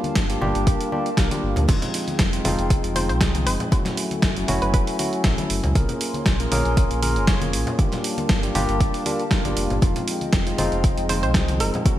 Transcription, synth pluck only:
2.96 C5
3.09 C5
3.47 C5
4.62 B4
4.74 B4
11.09 C5
11.23 C5
11.60 A#4

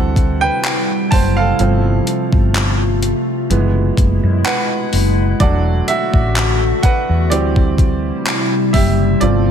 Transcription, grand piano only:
Already playing: E3 G3 C4 A4 F#5
0.41 B4 G5
1.11 C5 A5
1.37 A4 F5
1.60 F3 A3 C4
3.50 E3 G#3 B3
4.45 B4 F#5
5.40 F#3 A3 D4 F#4 D5
5.88 F#4 E5
6.83 B4 F#5
7.30 E3 G3 C4 G4 D5
8.73 G4 E5
9.21 F3 A3 C4 F4 D5

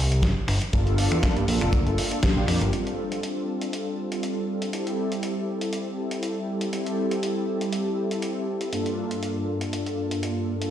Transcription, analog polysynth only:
0.72 A#3 D4 F4 A4
1.47 A#3 D4 F4 A4
2.23 A#3 D4 F4 G4
2.72 G3 C4 D4 F4 A4
4.72 G3 C4 E4 G4 A4
6.72 G3 C4 E4 G4 A4
8.72 G2 A#3 D4 F4 A4

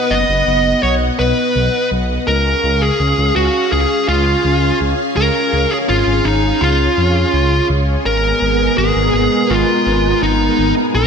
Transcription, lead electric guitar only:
Already playing: B4
0.11 D#5
0.83 C#5
1.19 B4
2.27 A#4
2.82 G#4
3.36 F#4
3.72 G#4
4.09 F4
5.17 A#4
5.71 G#4
5.89 F4
6.25 D#4
6.61 F4
8.06 A#4
8.78 G#4
9.50 F4
10.23 D#4
10.95 A#4

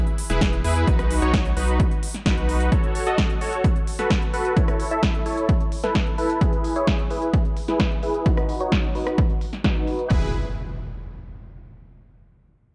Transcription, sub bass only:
0.30 E1
0.64 E2
0.87 B1
1.22 B1
1.57 B1
2.26 B1
2.37 B1
10.11 E1

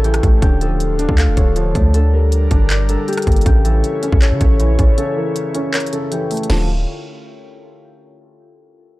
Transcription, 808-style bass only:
Already playing: A1
0.23 A1
0.42 D1
1.09 D2
1.28 F1
1.37 D1
1.75 D2
2.51 G1
3.27 G1
3.46 A1
4.12 A1
4.31 C#3
4.41 A1
4.60 A#1
4.79 A1
6.50 D1

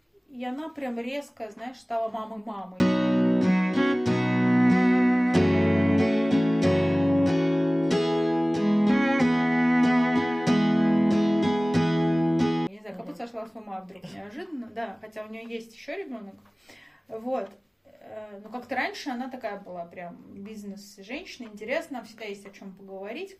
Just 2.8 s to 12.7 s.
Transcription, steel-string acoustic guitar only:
Already playing: B2
2.80 F#3 B3 D#4 F#4
3.41 F#3 B3 D#4 F#4
3.73 B3 D#4 F#4
4.06 B2 F#3 B3 D#4 F#4
4.70 F#3 B3 D#4 F#4
5.34 F#2 C#3 E3 A3 C#4 F#4
5.98 E3 A3 C#4 F#4
6.31 E3 A3 C#4 F#4
6.62 F#2 C#3 E3 A3 C#4 F#4
7.26 E3 A3 C#4 F#4
7.90 E3 B3 E4 G#4
8.54 E3 B3 E4 G#4
8.87 B3 E4 G#4
9.20 E3 B3 E4 G#4
9.83 E3 B3 E4 G#4
10.15 B3 E4 G#4
10.47 E3 B3 E4 G#4
11.10 E3 B3 E4 G#4
11.42 B3 E4 G#4
11.74 E3 B3 E4 G#4
12.39 E3 B3 E4 G#4

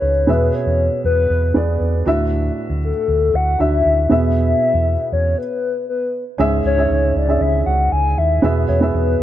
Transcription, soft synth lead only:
Already playing: C#5
0.29 B4
0.55 C#5
1.05 B4
2.85 A4
3.35 F#5
3.61 E5
4.11 E5
5.13 C#5
5.38 B4
5.89 B4
6.66 C#5
7.17 D5
7.42 E5
7.66 F#5
7.92 G#5
8.18 E5
8.69 C#5
8.95 B4

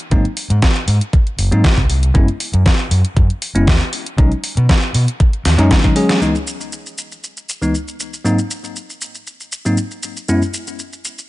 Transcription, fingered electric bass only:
0.12 G#1
0.50 G#2
0.88 G#2
1.38 F#1
1.52 G#2
1.77 C2
1.89 C2
2.15 F#1
2.54 F#2
2.91 F#2
3.16 F#2
3.55 F#1
3.67 D#2
4.18 B1
4.57 B2
4.94 B2
5.45 D#2
5.59 F#2

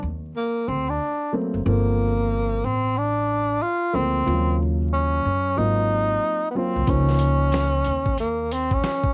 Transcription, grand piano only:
1.32 F#3 A3 A#3 C4
1.65 F3 A#3 C4 A4
3.93 F3 A3 A#3 C4
4.26 C#3 F3 A#3 F4
4.32 F#3
5.56 F#3 A#3 C4 F4
6.55 F#3 A#3 C4 F4
6.87 F3 A#3 D#4 C5

